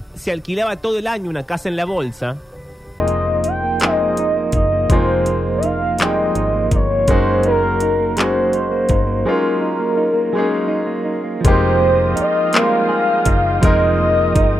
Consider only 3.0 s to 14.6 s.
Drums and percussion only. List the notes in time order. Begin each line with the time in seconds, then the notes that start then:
3.08 closed hi-hat
3.44 closed hi-hat
3.80 clap, closed hi-hat
4.17 closed hi-hat
4.52 kick, closed hi-hat
4.90 kick, closed hi-hat
5.26 closed hi-hat
5.63 closed hi-hat
5.99 clap, closed hi-hat
6.35 closed hi-hat
6.71 kick, closed hi-hat
7.08 kick, closed hi-hat
7.43 closed hi-hat
7.80 closed hi-hat
8.17 clap, closed hi-hat
8.53 closed hi-hat
8.89 kick, closed hi-hat
11.45 kick, closed hi-hat
12.17 closed hi-hat
12.53 clap, closed hi-hat
13.25 kick, closed hi-hat
13.63 kick, closed hi-hat
14.36 kick, closed hi-hat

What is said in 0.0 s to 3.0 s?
se alquilaba todo el año una casa en la bolsa.